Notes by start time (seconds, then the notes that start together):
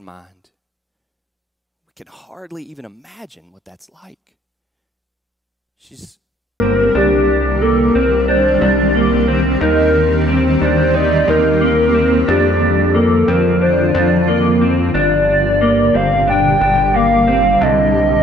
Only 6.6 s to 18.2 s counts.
Already playing: G1 D3 G3 A#3 G4 A#4
6.62 C4
6.95 C2 D#3 C4 D4 G4
7.61 A#3 A4
7.95 C2 C4 A#4
8.28 D4 C5
8.61 C2 D4
8.95 A#3
9.28 C4
9.61 D#2 A#3 D#4 A#4
10.28 C4
10.61 D#2 D4 C5
10.94 D#4 D5
11.28 D#2 D#4 A#4
11.61 A#3
11.94 C4
12.28 F2 D3 F3 D4 F4 G4
12.94 A#3 A4
13.28 F2 C4 A#4
13.61 D4 C5
13.94 F2 D4
14.28 A#3
14.61 C4
14.94 G1 A#2 D3 G3 D4 G4 D5
15.61 A#3
15.94 G1 C4 F5
16.27 D4 G5
16.61 G1 D4
16.94 A#3 F5
17.27 C4
17.61 C2 C3 D3 G4 D#5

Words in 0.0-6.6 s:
and mind, can hardly even imagine what that's like. She's